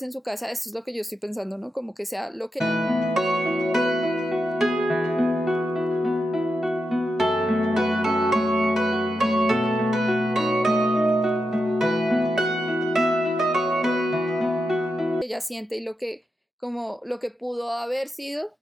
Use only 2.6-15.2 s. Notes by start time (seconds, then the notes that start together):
Already playing: A3 D#4 F#4
2.60 E3 B4
2.87 B3
3.16 F#4 C#5
3.45 E4
3.74 B3 B4
4.03 E4
4.31 F#4
4.61 B3 G#4
4.89 E3
5.18 B3
5.47 F#4
5.75 E4
6.05 B3
6.33 E4
6.63 F#4
6.91 B3
7.19 F#2 A4
7.48 A3
7.76 F#4 B4
8.04 C#4 A4
8.32 A3 C#5
8.63 C#4
8.76 B4
8.92 F#4
9.20 A3 C#5
9.49 B2 A4
9.79 A3
9.93 B4
10.08 F#4
10.36 D#4 C#5
10.65 A3 D#5
10.95 D#4
11.24 F#4
11.53 A3
11.81 E3 B4
12.10 B3
12.38 F#4 F#5
12.68 E4
12.96 B3 E5
13.25 E4
13.39 D#5
13.54 F#4 C#5
13.83 B3 B4
14.12 E3
14.41 B3
14.70 F#4
14.98 E4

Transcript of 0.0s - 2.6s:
en su casa, esto es lo que yo estoy pensando, ¿no? Como que sea lo que